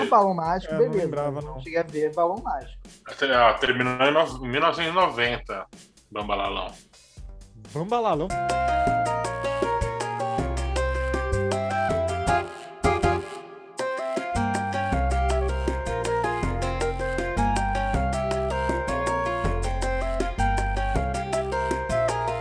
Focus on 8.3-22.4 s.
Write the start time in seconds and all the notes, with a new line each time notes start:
Already playing: F4
8.30 C2 F5, short guiro, maracas
8.49 C4, high bongo, high timbale, long guiro, maracas
8.68 D#4, high bongo, high timbale, maracas
8.87 A#1, high bongo, low bongo, low timbale, short guiro, maracas
9.06 A#4 D#5, high bongo, high timbale, short guiro, maracas
9.25 C#5, high bongo, high timbale, long guiro, maracas
9.44 C#4, high bongo, maracas
9.62 A#4, high bongo, high timbale, short guiro, maracas
9.81 A#2 A#4 C#5, high timbale, short guiro, maracas
10.00 G#4 A#4, high bongo, high timbale, long guiro, maracas
10.19 G4 C#5, high bongo, maracas
10.38 C2 F4, high bongo, low bongo, high timbale, low timbale, short guiro, maracas
10.57 G4, high bongo, high timbale, short guiro, maracas
10.76 C4 C5, high bongo, long guiro, maracas
10.95 C5, high bongo, high timbale, maracas
11.14 G4, high bongo, high timbale, short guiro, maracas
11.32 G2 C5, short guiro, maracas
11.51 C4 E5, high bongo, high timbale, long guiro, maracas
11.70 E4 G5, high bongo, high timbale, maracas
11.89 F2 E5, high bongo, low bongo, low timbale, short guiro, maracas
12.08 G4 F5, high bongo, high timbale, short guiro, maracas
12.27 F2 F4 G4 G#4 F5, low bongo, high timbale, long guiro, maracas
12.84 F2 F4 G4 G#4 F5, low bongo, high timbale, long guiro, maracas
13.02 F2 F4 G4 G#4 F5, low bongo, high timbale, long guiro, maracas
13.78 C4 C5, high bongo, long guiro, maracas
13.97 E5, high bongo, high timbale, maracas
14.16 F4 F5, high bongo, high timbale, short guiro, maracas
14.35 G2 A#3 G5, short guiro, maracas
14.54 high bongo, high timbale, long guiro, maracas
14.73 C#4 G5, high bongo, high timbale, maracas
14.92 C2 F5, high bongo, low bongo, low timbale, short guiro, maracas
15.10 G4 F5, high bongo, high timbale, short guiro, maracas
15.29 E5, high bongo, high timbale, long guiro, maracas
15.41 C#5
15.48 A#4 C5, high bongo, maracas
15.67 high bongo, high timbale, short guiro, maracas
15.86 A#1 F4 A#4, high timbale, short guiro, maracas
16.04 A#4, high bongo, high timbale, long guiro, maracas
16.24 F4 G#4, high bongo, maracas
16.43 F1 F4, high bongo, low bongo, high timbale, low timbale, short guiro, maracas
16.62 C4, high bongo, high timbale, short guiro, maracas
16.81 C4 A#4, high bongo, long guiro, maracas
16.99 C5, high bongo, high timbale, maracas
17.18 F4, high bongo, high timbale, short guiro, maracas
17.37 G1 A#3 G#5, short guiro, maracas
17.56 G5, high bongo, high timbale, long guiro, maracas
17.75 C#4, high bongo, high timbale, maracas
17.93 C2 F5, high bongo, low bongo, low timbale, short guiro, maracas
18.13 G4 E5, high bongo, high timbale, short guiro, maracas
18.31 high bongo, high timbale, long guiro, maracas
18.50 A#4 C5, high bongo, maracas
18.69 high bongo, high timbale, short guiro, maracas
18.87 A#1 F4 C#5, low timbale, short guiro, maracas
19.07 A#4, high bongo, low timbale, long guiro, maracas
19.25 F4, high bongo, maracas
19.44 F1, high bongo, low bongo, low timbale, short guiro, maracas
19.63 C4, high bongo, low timbale, short guiro, maracas
19.82 C4 C5, high bongo, long guiro, maracas
20.01 E5, high bongo, high timbale, maracas
20.20 F4 F5, high bongo, high timbale, short guiro, maracas
20.38 G1 A#3 G5, short guiro, maracas
20.58 high bongo, high timbale, long guiro, maracas
20.76 C#4 G5, high bongo, high timbale, maracas
20.95 C2 F5, high bongo, low bongo, low timbale, short guiro, maracas
21.14 G4 F5, high bongo, high timbale, short guiro, maracas
21.33 E5, high bongo, high timbale, long guiro, maracas
21.52 A#4 C5, high bongo, maracas
21.71 high bongo, high timbale, short guiro, maracas
21.89 A#1 F4 E5, high timbale, short guiro, maracas
22.08 G#4 A#4, high bongo, high timbale, long guiro, maracas
22.27 F4 A#4, high bongo, maracas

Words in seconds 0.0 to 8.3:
achei. balão mágico, É, não beleza. lembrava, não. não. cheguei a ver balão mágico. Ó, terminou em no- 1990, Bambalalão. Bambalalão